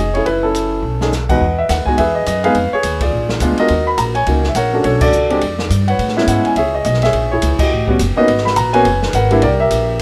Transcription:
Already playing: F1 G#4 C#5 D#5
0.14 A3 C#4 E4 G#4 C#5, ride
0.25 F#1 E4 B4, ride
0.43 C#4 E4 A4
0.55 hi-hat pedal, ride
0.82 B1
1.01 A3 C#4 D#4 G#4, snare
1.12 snare, hi-hat pedal
1.29 E2 G#3 B3 D#4 F#4 B4 D#5 F#5, kick, crash
1.41 E2
1.58 E5
1.69 D#2 F#5, snare, hi-hat pedal, ride
1.86 G#3 B3 D#4 F#4 G#5, muted upright bass stroke, kick
1.98 E2 G#4 B4 E5, ride
2.15 D#5
2.26 F#2 D#5, hi-hat pedal, ride
2.44 G#3 B3 D#4 G#4 B4 F5, ride
2.55 F2, ride
2.72 G#4 C#5, muted upright bass stroke
2.83 D#2, hi-hat pedal, ride
3.01 F4 G#4 D5, kick, ride
3.12 A#1
3.29 snare
3.40 D2 G#3 B3 D4 F4, hi-hat pedal, ride
3.57 F#4 A#4 D#5, ride
3.68 D#2, ride
3.87 B5
3.98 A#1 A#5, hi-hat pedal, ride
4.15 C#5 G#5, ride
4.26 C#2 A#3 C#4 D#4 F#4, ride
4.44 snare
4.48 E5
4.55 A#1 A#4 C#5 F#5, hi-hat pedal, ride
4.73 A3 C#4 D4 F#4
4.84 B1 F#4 A4 C#5, ride
5.01 F#4 A4 D5, kick, crash
5.12 C#2, hi-hat pedal
5.30 G#3 C4 D4 G4, ride
5.41 F2, ride
5.59 snare
5.70 G2, hi-hat pedal, ride
5.88 B4 C#5 F#5, ride
5.99 A2, ride
6.08 snare
6.17 G#3 B3 C#4 E4 E5, snare
6.27 G#2 F#5, hi-hat pedal, ride
6.45 G#5, muted upright bass stroke, ride
6.56 C#2 G#4 C#5 E5, ride
6.75 D#5
6.84 B1 D#5, hi-hat pedal, ride
6.94 snare
7.02 G#4 C#5 E5, snare, ride
7.13 A#1, ride
7.31 E4 G#4 C#5
7.42 C#2, hi-hat pedal, ride
7.59 F#4 G4 D#5, kick, crash
7.71 A1
7.88 G3 B3 C#4 F#4, kick
7.99 F#1, hi-hat pedal, ride
8.16 A#3 B3 C#4 D#4 F#4 B4 D#5, muted upright bass stroke
8.28 G#1, ride
8.38 snare
8.45 B5, snare
8.56 A#1 A#5, hi-hat pedal, ride
8.73 A#3 B3 C#4 F#4 B4 C#5 G#5, ride
8.85 F#1, ride
9.02 snare
9.13 G#1 A#4 B4 F#5, hi-hat pedal, ride
9.31 G3 A#3 D4 E4, ride
9.42 C2 G4 A#4 D5, ride
9.60 G4 A#4 E5
9.70 A#1, hi-hat pedal, ride

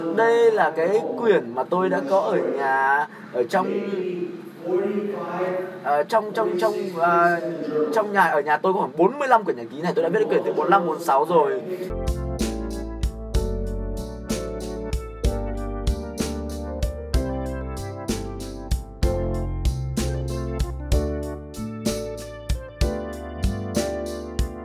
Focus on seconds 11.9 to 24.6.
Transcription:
Already playing: F1 F3 A3 C4 F4 A4
11.91 G4
12.07 C2 F4, kick, closed hi-hat, tambourine
12.38 A1 A2 G3 A3 A#3 C#4 E4 G4, snare, closed hi-hat, tambourine
12.46 C#4
12.70 E4, closed hi-hat, tambourine
13.01 A3, kick, closed hi-hat
13.34 F#1 F#3 A3 D4 F#4 A4, kick, closed hi-hat, tambourine
13.67 closed hi-hat
13.97 A#1, closed hi-hat, tambourine
14.28 A1 A3 D4 E4 A4 C5, snare, closed hi-hat, tambourine
14.36 F#4
14.60 F#3 A3 D4 F#4, snare, closed hi-hat, tambourine
14.77 A4
14.92 A4, kick, closed hi-hat
15.23 G1 G2 G3 A#3 D4 G4 A4, kick, closed hi-hat, tambourine
15.32 A#4
15.48 F#4
15.55 G4, closed hi-hat
15.87 D2 G4, kick, closed hi-hat, tambourine
16.03 A#4
16.18 D2 A#3 D4 G4 A4, snare, closed hi-hat, tambourine
16.49 G3 A#3 D4, closed hi-hat, tambourine
16.67 C5
16.82 D5, kick, closed hi-hat
16.98 A#4
17.13 C2 C3 G3 C4 E4 G4 C5, kick, closed hi-hat, tambourine
17.29 D5
17.45 C5, closed hi-hat
17.61 A4
17.77 G2 G4, closed hi-hat, tambourine
17.91 E4
18.08 G1 C4 E4 G4 A4, snare, closed hi-hat, tambourine
18.26 G4
18.39 G3 C4 E4, snare, closed hi-hat, tambourine
18.71 kick, closed hi-hat
19.02 F1 A3 C4 F4 A4 C5, kick, closed hi-hat, tambourine
19.34 closed hi-hat
19.65 C2, kick, closed hi-hat, tambourine
19.97 C2 C4 F4 G#4 C5, snare, closed hi-hat, tambourine
20.05 A4
20.14 D5
20.28 A3 C4 F4 C5, closed hi-hat, tambourine
20.47 A4
20.59 kick, closed hi-hat
20.63 F4
20.80 D4
20.92 D2 D3 A3 D4 F#4 A4 D5, kick, closed hi-hat, tambourine
21.09 F#4
21.23 closed hi-hat
21.54 A2 A4, closed hi-hat, tambourine
21.85 A1 D4 F#4 A4 D5, snare, closed hi-hat, tambourine
22.17 snare, closed hi-hat, tambourine
22.22 D5
22.49 kick, closed hi-hat
22.55 C5
22.68 D5
22.81 D2 D3 A3 B3 D4 F4 G4 B4, kick, closed hi-hat, tambourine
23.13 closed hi-hat
23.43 G2, kick, closed hi-hat, tambourine
23.75 D2 D4 F4 G4 D5, snare, closed hi-hat, tambourine
24.06 closed hi-hat, tambourine
24.39 kick, closed hi-hat

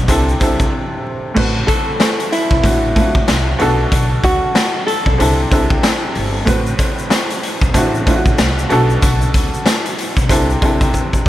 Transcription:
Already playing: B2 B3 D4 F#4 A4
0.08 C2 C3 C4 D4 E4 A4, kick, closed hi-hat, shaker
0.29 shaker
0.40 C2 C3 C4 D4 E4 A4, kick, closed hi-hat, shaker
0.60 kick, shaker
1.34 A1 A2 A3 C4 F#4 B4, kick, crash
1.67 A4, kick, closed hi-hat
2.00 snare, closed hi-hat
2.20 closed hi-hat
2.32 E4, closed hi-hat
2.51 C2, kick
2.63 A1 A2 A3 C4 D4 E4 F#4, kick, closed hi-hat
2.95 A2 A3 C4 D4 E4 F4, kick, closed hi-hat
3.05 F#4
3.15 A1, kick
3.28 C2, snare, closed hi-hat
3.59 B1 B2 B3 D4 F#4 A4, closed hi-hat
3.92 B1, kick, closed hi-hat
4.23 D2 F#4, kick, closed hi-hat
4.55 snare, closed hi-hat
4.86 A4, closed hi-hat
5.06 B1, kick
5.18 C2 C3 C4 D4 E4 A4, closed hi-hat
5.51 C2 C3 C4 D4 E4 A4, kick, closed hi-hat
5.70 kick
5.83 snare, closed hi-hat
6.15 G1, open hi-hat
6.45 A1 A2 A3 C4 F#4 B4, kick, closed hi-hat, shaker
6.66 shaker
6.79 kick, closed hi-hat, shaker
6.98 shaker
7.10 snare, closed hi-hat, shaker
7.30 closed hi-hat, shaker
7.43 closed hi-hat
7.61 C2, kick, shaker
7.74 A1 A2 A3 C4 D4 E4 F#4, kick, closed hi-hat, shaker
7.95 shaker
8.06 A2 A3 C4 D4 E4 F4, kick, closed hi-hat
8.15 F#4
8.26 A1, kick, shaker
8.38 C2, snare, closed hi-hat, shaker
8.59 shaker
8.69 B1 B2 B3 D4 F#4 A4, closed hi-hat
8.90 shaker
9.02 B1, kick, closed hi-hat, shaker
9.22 shaker
9.34 D2, kick, closed hi-hat, shaker
9.54 shaker
9.66 snare, closed hi-hat, shaker
9.86 closed hi-hat, shaker
9.99 closed hi-hat
10.17 B1, kick, shaker
10.29 C2 C3 C4 D4 E4 A4, kick, closed hi-hat, shaker
10.50 shaker
10.61 C2 C3 C4 D4 E4 A4, kick, closed hi-hat
10.81 kick, closed hi-hat, shaker
10.94 kick, shaker
11.13 kick, shaker

